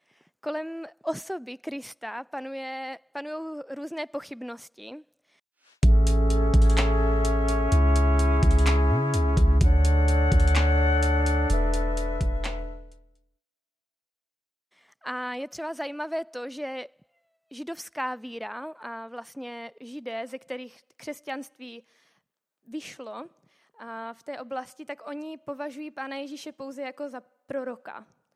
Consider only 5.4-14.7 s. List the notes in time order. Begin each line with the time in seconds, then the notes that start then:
5.83 A1 C#4 G#4 A4 E5, kick, closed hi-hat
6.07 closed hi-hat
6.30 closed hi-hat
6.54 A1, kick, closed hi-hat
6.62 closed hi-hat
6.70 closed hi-hat
6.77 clap, closed hi-hat
7.25 closed hi-hat
7.48 closed hi-hat
7.72 C#2 E4 G#4, closed hi-hat
7.96 closed hi-hat
8.19 closed hi-hat
8.43 C#2, kick, closed hi-hat
8.51 closed hi-hat
8.59 closed hi-hat
8.66 clap, closed hi-hat
8.90 C#3
9.14 C#2, closed hi-hat
9.37 C#2, kick, closed hi-hat
9.61 D2 D4 A4 C#5 F#5, kick, closed hi-hat
9.85 closed hi-hat
10.08 closed hi-hat
10.32 D2, kick, closed hi-hat
10.40 closed hi-hat
10.48 closed hi-hat
10.55 clap, closed hi-hat
11.03 closed hi-hat
11.26 closed hi-hat
11.50 E1 B4 E5, closed hi-hat
11.74 closed hi-hat
11.97 closed hi-hat
12.21 E1, kick, closed hi-hat
12.44 clap, closed hi-hat
12.92 closed hi-hat
13.15 closed hi-hat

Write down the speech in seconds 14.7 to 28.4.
a je třeba zajímavé to, že židovská víra a vlastně židé, ze kterých křesťanství vyšlo a v té oblasti, tak oni považují Pána Ježíše pouze jako za proroka